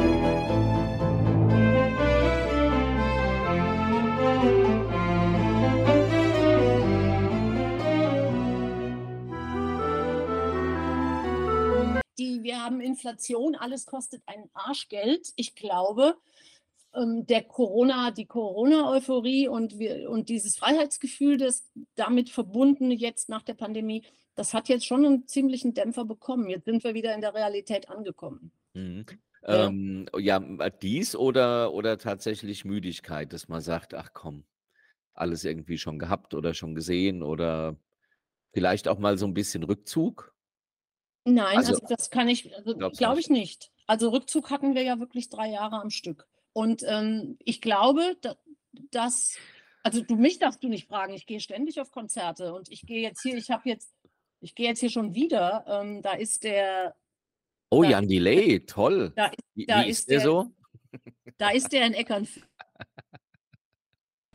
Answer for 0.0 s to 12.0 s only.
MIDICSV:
0, 0, Header, 1, 9, 480
1, 0, Start_track
1, 0, Key_signature, 0, "minor"
1, 0, Tempo, 500000
1, 469, Time_signature, 2, 2, 24, 8
1, 1906, Tempo, 483481
1, 5266, Key_signature, 1, "minor"
1, 6706, Tempo, 496689
1, 9106, Tempo, 481928
1, 11804, End_track
2, 0, Start_track
2, 0, Title_t, "Violin section"
2, 0, Program_c, 0, 48
2, 0, Note_on_c, 0, 80, 100
2, 209, Note_off_c, 0, 80, 0
2, 221, Note_on_c, 0, 80, 93
2, 461, Note_off_c, 0, 80, 0
2, 473, Note_on_c, 0, 81, 84
2, 1197, Note_off_c, 0, 81, 0
2, 1431, Note_on_c, 0, 72, 62
2, 1871, Note_off_c, 0, 72, 0
2, 1915, Note_on_c, 0, 68, 59
2, 2362, Note_off_c, 0, 68, 0
2, 2394, Note_on_c, 0, 69, 70
2, 3795, Note_off_c, 0, 69, 0
2, 3833, Note_on_c, 0, 72, 69
2, 5226, Note_off_c, 0, 72, 0
2, 5279, Note_on_c, 0, 72, 71
2, 6193, Note_off_c, 0, 72, 0
2, 6226, Note_on_c, 0, 71, 67
2, 6672, Note_off_c, 0, 71, 0
2, 6716, Note_on_c, 0, 76, 65
2, 7149, Note_off_c, 0, 76, 0
2, 7186, Note_on_c, 0, 77, 64
2, 7626, Note_off_c, 0, 77, 0
2, 7663, Note_on_c, 0, 79, 59
2, 8143, Note_off_c, 0, 79, 0
2, 8154, Note_on_c, 0, 76, 53
2, 8621, Note_off_c, 0, 76, 0
2, 8636, Note_on_c, 0, 75, 49
2, 8713, Note_off_c, 0, 75, 0
2, 9106, Note_on_c, 0, 83, 48
2, 9558, Note_off_c, 0, 83, 0
2, 9607, Note_on_c, 0, 79, 44
2, 10082, Note_off_c, 0, 79, 0
2, 10084, Note_on_c, 0, 81, 49
2, 11019, Note_off_c, 0, 81, 0
2, 11039, Note_on_c, 0, 83, 53
2, 11804, Note_off_c, 0, 83, 0
2, 11804, End_track
3, 0, Start_track
3, 0, Title_t, "Violin section"
3, 0, Program_c, 1, 48
3, 227, Note_on_c, 1, 71, 57
3, 230, Note_on_c, 1, 74, 58
3, 304, Note_off_c, 1, 71, 0
3, 307, Note_off_c, 1, 74, 0
3, 464, Note_on_c, 1, 69, 54
3, 465, Note_on_c, 1, 72, 56
3, 541, Note_off_c, 1, 69, 0
3, 541, Note_off_c, 1, 72, 0
3, 712, Note_on_c, 1, 69, 53
3, 716, Note_on_c, 1, 72, 52
3, 788, Note_off_c, 1, 69, 0
3, 792, Note_off_c, 1, 72, 0
3, 956, Note_on_c, 1, 72, 53
3, 957, Note_on_c, 1, 69, 55
3, 1033, Note_off_c, 1, 72, 0
3, 1034, Note_off_c, 1, 69, 0
3, 1199, Note_on_c, 1, 69, 52
3, 1199, Note_on_c, 1, 72, 54
3, 1276, Note_off_c, 1, 69, 0
3, 1276, Note_off_c, 1, 72, 0
3, 1435, Note_on_c, 1, 69, 70
3, 1511, Note_off_c, 1, 69, 0
3, 1681, Note_on_c, 1, 72, 70
3, 1907, Note_off_c, 1, 72, 0
3, 1915, Note_on_c, 1, 74, 80
3, 2149, Note_on_c, 1, 76, 81
3, 2153, Note_off_c, 1, 74, 0
3, 2391, Note_off_c, 1, 76, 0
3, 2398, Note_on_c, 1, 74, 74
3, 2477, Note_off_c, 1, 74, 0
3, 2636, Note_on_c, 1, 72, 71
3, 2716, Note_off_c, 1, 72, 0
3, 2875, Note_on_c, 1, 69, 73
3, 3109, Note_on_c, 1, 67, 72
3, 3111, Note_off_c, 1, 69, 0
3, 3350, Note_on_c, 1, 65, 72
3, 3352, Note_off_c, 1, 67, 0
3, 3587, Note_off_c, 1, 65, 0
3, 3588, Note_on_c, 1, 69, 72
3, 3823, Note_on_c, 1, 70, 77
3, 3830, Note_off_c, 1, 69, 0
3, 3903, Note_off_c, 1, 70, 0
3, 4067, Note_on_c, 1, 72, 79
3, 4303, Note_off_c, 1, 72, 0
3, 4305, Note_on_c, 1, 71, 86
3, 4384, Note_off_c, 1, 71, 0
3, 4539, Note_on_c, 1, 69, 78
3, 4619, Note_off_c, 1, 69, 0
3, 4784, Note_on_c, 1, 65, 81
3, 5254, Note_off_c, 1, 65, 0
3, 5260, Note_on_c, 1, 69, 81
3, 5504, Note_off_c, 1, 69, 0
3, 5512, Note_on_c, 1, 72, 78
3, 5747, Note_on_c, 1, 74, 88
3, 5750, Note_off_c, 1, 72, 0
3, 5985, Note_on_c, 1, 76, 89
3, 5988, Note_off_c, 1, 74, 0
3, 6223, Note_on_c, 1, 75, 82
3, 6225, Note_off_c, 1, 76, 0
3, 6302, Note_off_c, 1, 75, 0
3, 6460, Note_on_c, 1, 71, 78
3, 6698, Note_off_c, 1, 71, 0
3, 6702, Note_on_c, 1, 67, 76
3, 7167, Note_on_c, 1, 69, 69
3, 7175, Note_off_c, 1, 67, 0
3, 7244, Note_off_c, 1, 69, 0
3, 7410, Note_on_c, 1, 72, 68
3, 7487, Note_off_c, 1, 72, 0
3, 7645, Note_on_c, 1, 75, 72
3, 7723, Note_off_c, 1, 75, 0
3, 7885, Note_on_c, 1, 73, 57
3, 8128, Note_on_c, 1, 71, 53
3, 8129, Note_off_c, 1, 73, 0
3, 8618, Note_off_c, 1, 71, 0
3, 9104, Note_on_c, 1, 79, 44
3, 10033, Note_off_c, 1, 79, 0
3, 10078, Note_on_c, 1, 76, 47
3, 10548, Note_off_c, 1, 76, 0
3, 10560, Note_on_c, 1, 76, 50
3, 10792, Note_off_c, 1, 76, 0
3, 10792, Note_on_c, 1, 81, 54
3, 11027, Note_off_c, 1, 81, 0
3, 11036, Note_on_c, 1, 78, 50
3, 11497, Note_off_c, 1, 78, 0
3, 11509, Note_on_c, 1, 78, 51
3, 11804, Note_off_c, 1, 78, 0
3, 11804, End_track
4, 0, Start_track
4, 0, Title_t, "Clarinet"
4, 0, Program_c, 2, 71
4, 9111, Note_on_c, 2, 64, 65
4, 9351, Note_on_c, 2, 67, 64
4, 9366, Note_off_c, 2, 64, 0
4, 9580, Note_off_c, 2, 67, 0
4, 9586, Note_on_c, 2, 69, 67
4, 9831, Note_on_c, 2, 71, 73
4, 9846, Note_off_c, 2, 69, 0
4, 10059, Note_off_c, 2, 71, 0
4, 10065, Note_on_c, 2, 69, 62
4, 10305, Note_off_c, 2, 69, 0
4, 10315, Note_on_c, 2, 66, 68
4, 10549, Note_on_c, 2, 64, 71
4, 10564, Note_off_c, 2, 66, 0
4, 11016, Note_off_c, 2, 64, 0
4, 11022, Note_on_c, 2, 66, 69
4, 11259, Note_off_c, 2, 66, 0
4, 11265, Note_on_c, 2, 69, 78
4, 11499, Note_off_c, 2, 69, 0
4, 11505, Note_on_c, 2, 71, 77
4, 11613, Note_off_c, 2, 71, 0
4, 11740, Note_on_c, 2, 72, 78
4, 11804, Note_off_c, 2, 72, 0
4, 11804, End_track
5, 0, Start_track
5, 0, Title_t, "Viola section"
5, 0, Program_c, 3, 48
5, 231, Note_on_c, 3, 64, 58
5, 233, Note_on_c, 3, 52, 60
5, 308, Note_off_c, 3, 64, 0
5, 310, Note_off_c, 3, 52, 0
5, 471, Note_on_c, 3, 52, 61
5, 472, Note_on_c, 3, 64, 63
5, 548, Note_off_c, 3, 52, 0
5, 549, Note_off_c, 3, 64, 0
5, 711, Note_on_c, 3, 52, 50
5, 713, Note_on_c, 3, 64, 52
5, 788, Note_off_c, 3, 52, 0
5, 790, Note_off_c, 3, 64, 0
5, 959, Note_on_c, 3, 52, 54
5, 959, Note_on_c, 3, 64, 52
5, 1036, Note_off_c, 3, 52, 0
5, 1036, Note_off_c, 3, 64, 0
5, 1202, Note_on_c, 3, 64, 51
5, 1203, Note_on_c, 3, 52, 50
5, 1279, Note_off_c, 3, 64, 0
5, 1280, Note_off_c, 3, 52, 0
5, 1440, Note_on_c, 3, 72, 83
5, 1876, Note_off_c, 3, 72, 0
5, 1908, Note_on_c, 3, 71, 76
5, 2392, Note_off_c, 3, 71, 0
5, 2392, Note_on_c, 3, 69, 76
5, 2866, Note_off_c, 3, 69, 0
5, 2877, Note_on_c, 3, 72, 80
5, 3347, Note_off_c, 3, 72, 0
5, 3362, Note_on_c, 3, 69, 84
5, 4313, Note_off_c, 3, 69, 0
5, 4318, Note_on_c, 3, 67, 89
5, 4782, Note_off_c, 3, 67, 0
5, 4797, Note_on_c, 3, 65, 73
5, 5261, Note_off_c, 3, 65, 0
5, 5277, Note_on_c, 3, 64, 81
5, 5743, Note_off_c, 3, 64, 0
5, 5755, Note_on_c, 3, 67, 84
5, 6221, Note_off_c, 3, 67, 0
5, 6228, Note_on_c, 3, 66, 72
5, 6707, Note_off_c, 3, 66, 0
5, 6712, Note_on_c, 3, 64, 75
5, 7179, Note_on_c, 3, 65, 76
5, 7180, Note_off_c, 3, 64, 0
5, 7646, Note_off_c, 3, 65, 0
5, 7660, Note_on_c, 3, 67, 65
5, 8142, Note_off_c, 3, 67, 0
5, 8145, Note_on_c, 3, 66, 57
5, 8869, Note_off_c, 3, 66, 0
5, 9108, Note_on_c, 3, 59, 48
5, 10036, Note_off_c, 3, 59, 0
5, 10080, Note_on_c, 3, 60, 51
5, 11036, Note_off_c, 3, 60, 0
5, 11039, Note_on_c, 3, 59, 54
5, 11503, Note_off_c, 3, 59, 0
5, 11512, Note_on_c, 3, 57, 55
5, 11804, Note_off_c, 3, 57, 0
5, 11804, End_track
6, 0, Start_track
6, 0, Title_t, "French horn section"
6, 0, Program_c, 4, 60
6, 0, Note_on_c, 4, 62, 74
6, 0, Note_on_c, 4, 64, 76
6, 468, Note_off_c, 4, 64, 0
6, 475, Note_off_c, 4, 62, 0
6, 480, Note_on_c, 4, 60, 62
6, 480, Note_on_c, 4, 64, 61
6, 902, Note_off_c, 4, 60, 0
6, 902, Note_off_c, 4, 64, 0
6, 962, Note_on_c, 4, 60, 65
6, 1183, Note_off_c, 4, 60, 0
6, 1186, Note_on_c, 4, 64, 67
6, 1430, Note_off_c, 4, 64, 0
6, 11804, End_track
7, 0, Start_track
7, 0, Title_t, "Cello section"
7, 0, Program_c, 5, 48
7, 0, Note_on_c, 5, 40, 86
7, 411, Note_off_c, 5, 40, 0
7, 466, Note_on_c, 5, 45, 68
7, 895, Note_off_c, 5, 45, 0
7, 953, Note_on_c, 5, 45, 66
7, 1378, Note_off_c, 5, 45, 0
7, 1432, Note_on_c, 5, 57, 86
7, 1653, Note_off_c, 5, 57, 0
7, 1668, Note_on_c, 5, 60, 80
7, 1745, Note_off_c, 5, 60, 0
7, 1905, Note_on_c, 5, 62, 101
7, 2143, Note_off_c, 5, 62, 0
7, 2151, Note_on_c, 5, 64, 92
7, 2391, Note_on_c, 5, 62, 91
7, 2392, Note_off_c, 5, 64, 0
7, 2629, Note_off_c, 5, 62, 0
7, 2638, Note_on_c, 5, 60, 86
7, 2878, Note_off_c, 5, 60, 0
7, 2879, Note_on_c, 5, 57, 91
7, 2958, Note_off_c, 5, 57, 0
7, 3116, Note_on_c, 5, 55, 82
7, 3351, Note_off_c, 5, 55, 0
7, 3361, Note_on_c, 5, 53, 84
7, 3592, Note_off_c, 5, 53, 0
7, 3600, Note_on_c, 5, 57, 82
7, 3831, Note_off_c, 5, 57, 0
7, 3838, Note_on_c, 5, 58, 93
7, 4073, Note_off_c, 5, 58, 0
7, 4081, Note_on_c, 5, 60, 90
7, 4310, Note_off_c, 5, 60, 0
7, 4317, Note_on_c, 5, 59, 98
7, 4553, Note_off_c, 5, 59, 0
7, 4556, Note_on_c, 5, 57, 96
7, 4635, Note_off_c, 5, 57, 0
7, 4795, Note_on_c, 5, 53, 100
7, 5260, Note_off_c, 5, 53, 0
7, 5272, Note_on_c, 5, 57, 96
7, 5510, Note_off_c, 5, 57, 0
7, 5513, Note_on_c, 5, 60, 94
7, 5592, Note_off_c, 5, 60, 0
7, 5755, Note_on_c, 5, 62, 109
7, 5835, Note_off_c, 5, 62, 0
7, 5992, Note_on_c, 5, 64, 97
7, 6224, Note_off_c, 5, 64, 0
7, 6232, Note_on_c, 5, 63, 97
7, 6463, Note_off_c, 5, 63, 0
7, 6474, Note_on_c, 5, 59, 90
7, 6710, Note_off_c, 5, 59, 0
7, 6715, Note_on_c, 5, 55, 92
7, 7172, Note_off_c, 5, 55, 0
7, 7180, Note_on_c, 5, 57, 83
7, 7416, Note_off_c, 5, 57, 0
7, 7418, Note_on_c, 5, 60, 77
7, 7653, Note_on_c, 5, 63, 92
7, 7656, Note_off_c, 5, 60, 0
7, 7890, Note_off_c, 5, 63, 0
7, 7896, Note_on_c, 5, 61, 74
7, 8139, Note_off_c, 5, 61, 0
7, 8146, Note_on_c, 5, 59, 66
7, 8618, Note_off_c, 5, 59, 0
7, 9595, Note_on_c, 5, 62, 63
7, 10042, Note_off_c, 5, 62, 0
7, 10083, Note_on_c, 5, 60, 51
7, 11035, Note_on_c, 5, 59, 55
7, 11037, Note_off_c, 5, 60, 0
7, 11496, Note_off_c, 5, 59, 0
7, 11508, Note_on_c, 5, 59, 63
7, 11804, Note_off_c, 5, 59, 0
7, 11804, End_track
8, 0, Start_track
8, 0, Title_t, "Timpani"
8, 0, Program_c, 6, 47
8, 472, Note_on_c, 6, 45, 42
8, 530, Note_off_c, 6, 45, 0
8, 541, Note_on_c, 6, 45, 38
8, 606, Note_off_c, 6, 45, 0
8, 618, Note_on_c, 6, 45, 44
8, 680, Note_off_c, 6, 45, 0
8, 691, Note_on_c, 6, 45, 46
8, 747, Note_off_c, 6, 45, 0
8, 758, Note_on_c, 6, 45, 51
8, 825, Note_off_c, 6, 45, 0
8, 836, Note_on_c, 6, 45, 52
8, 897, Note_off_c, 6, 45, 0
8, 908, Note_on_c, 6, 45, 58
8, 981, Note_off_c, 6, 45, 0
8, 991, Note_on_c, 6, 45, 73
8, 1050, Note_off_c, 6, 45, 0
8, 1062, Note_on_c, 6, 45, 74
8, 1129, Note_off_c, 6, 45, 0
8, 1141, Note_on_c, 6, 45, 78
8, 1200, Note_off_c, 6, 45, 0
8, 1212, Note_on_c, 6, 45, 93
8, 1276, Note_off_c, 6, 45, 0
8, 1288, Note_on_c, 6, 45, 97
8, 1347, Note_off_c, 6, 45, 0
8, 1358, Note_on_c, 6, 45, 101
8, 1428, Note_off_c, 6, 45, 0
8, 8139, Note_on_c, 6, 47, 76
8, 8590, Note_off_c, 6, 47, 0
8, 11804, End_track
9, 0, Start_track
9, 0, Title_t, "Double bass section"
9, 0, Program_c, 7, 48
9, 0, Note_on_c, 7, 28, 77
9, 412, Note_off_c, 7, 28, 0
9, 465, Note_on_c, 7, 33, 70
9, 895, Note_off_c, 7, 33, 0
9, 955, Note_on_c, 7, 33, 67
9, 1380, Note_off_c, 7, 33, 0
9, 1436, Note_on_c, 7, 33, 67
9, 1874, Note_off_c, 7, 33, 0
9, 1908, Note_on_c, 7, 35, 68
9, 2387, Note_on_c, 7, 36, 70
9, 2392, Note_off_c, 7, 35, 0
9, 3334, Note_off_c, 7, 36, 0
9, 3363, Note_on_c, 7, 29, 67
9, 3827, Note_off_c, 7, 29, 0
9, 3842, Note_on_c, 7, 31, 66
9, 4315, Note_off_c, 7, 31, 0
9, 4319, Note_on_c, 7, 33, 77
9, 6220, Note_off_c, 7, 33, 0
9, 6232, Note_on_c, 7, 33, 75
9, 6699, Note_off_c, 7, 33, 0
9, 6713, Note_on_c, 7, 31, 75
9, 7181, Note_off_c, 7, 31, 0
9, 7183, Note_on_c, 7, 33, 68
9, 7625, Note_off_c, 7, 33, 0
9, 7661, Note_on_c, 7, 34, 58
9, 8142, Note_off_c, 7, 34, 0
9, 8148, Note_on_c, 7, 35, 49
9, 8619, Note_off_c, 7, 35, 0
9, 8630, Note_on_c, 7, 35, 51
9, 8908, Note_off_c, 7, 35, 0
9, 9111, Note_on_c, 7, 40, 51
9, 10995, Note_off_c, 7, 40, 0
9, 11035, Note_on_c, 7, 39, 54
9, 11804, Note_off_c, 7, 39, 0
9, 11804, End_track
0, 0, End_of_file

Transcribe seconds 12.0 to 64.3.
die, wir haben Inflation, alles kostet ein Arschgeld. Ich glaube, ähm, der Corona, die Corona-Euphorie und, und dieses Freiheitsgefühl, das damit verbunden jetzt nach der Pandemie, das hat jetzt schon einen ziemlichen Dämpfer bekommen. Jetzt sind wir wieder in der Realität angekommen. Mhm. Ja. Ähm, ja, dies oder, oder tatsächlich Müdigkeit, dass man sagt, ach komm, alles irgendwie schon gehabt oder schon gesehen oder vielleicht auch mal so ein bisschen Rückzug? Nein, also, also das kann ich, also, glaube ich nicht. Also Rückzug hatten wir ja wirklich drei Jahre am Stück. Und ähm, ich glaube, dass, also du mich darfst du nicht fragen, ich gehe ständig auf Konzerte und ich gehe jetzt hier, ich habe jetzt, ich gehe jetzt hier schon wieder, ähm, da ist der. Oh, da, Jan Delay, toll. Da, wie, da wie ist, ist der, der so? Da ist der in Eckernförde.